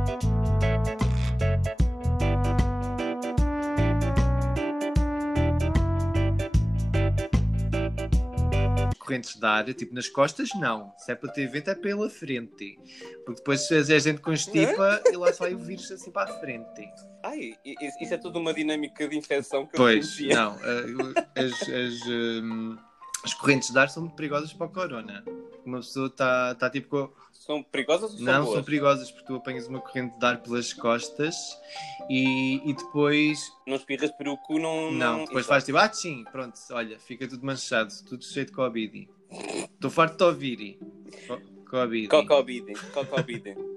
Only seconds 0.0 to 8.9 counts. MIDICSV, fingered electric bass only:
0, 0, Header, 1, 2, 480
1, 0, Start_track
1, 0, Tempo, 791035
1, 1091, Time_signature, 4, 2, 24, 8
1, 5423, End_track
2, 0, Start_track
2, 0, Title_t, "Fingered electric bass"
2, 0, Program_c, 0, 33
2, 138, Note_on_c, 0, 33, 98
2, 275, Note_off_c, 0, 33, 0
2, 290, Note_on_c, 0, 31, 80
2, 371, Note_off_c, 0, 31, 0
2, 378, Note_on_c, 0, 33, 89
2, 515, Note_off_c, 0, 33, 0
2, 615, Note_on_c, 0, 35, 84
2, 840, Note_off_c, 0, 35, 0
2, 858, Note_on_c, 0, 30, 85
2, 995, Note_off_c, 0, 30, 0
2, 1244, Note_on_c, 0, 28, 92
2, 1328, Note_off_c, 0, 28, 0
2, 1334, Note_on_c, 0, 31, 83
2, 1789, Note_off_c, 0, 31, 0
2, 2293, Note_on_c, 0, 33, 80
2, 2519, Note_off_c, 0, 33, 0
2, 2533, Note_on_c, 0, 35, 81
2, 2759, Note_off_c, 0, 35, 0
2, 3256, Note_on_c, 0, 28, 101
2, 3480, Note_off_c, 0, 28, 0
2, 3492, Note_on_c, 0, 30, 91
2, 3718, Note_off_c, 0, 30, 0
2, 3732, Note_on_c, 0, 31, 89
2, 3872, Note_off_c, 0, 31, 0
2, 3971, Note_on_c, 0, 33, 91
2, 4198, Note_off_c, 0, 33, 0
2, 4210, Note_on_c, 0, 31, 83
2, 4351, Note_off_c, 0, 31, 0
2, 4453, Note_on_c, 0, 33, 91
2, 4908, Note_off_c, 0, 33, 0
2, 5081, Note_on_c, 0, 28, 95
2, 5167, Note_off_c, 0, 28, 0
2, 5173, Note_on_c, 0, 31, 93
2, 5423, Note_off_c, 0, 31, 0
2, 5423, End_track
0, 0, End_of_file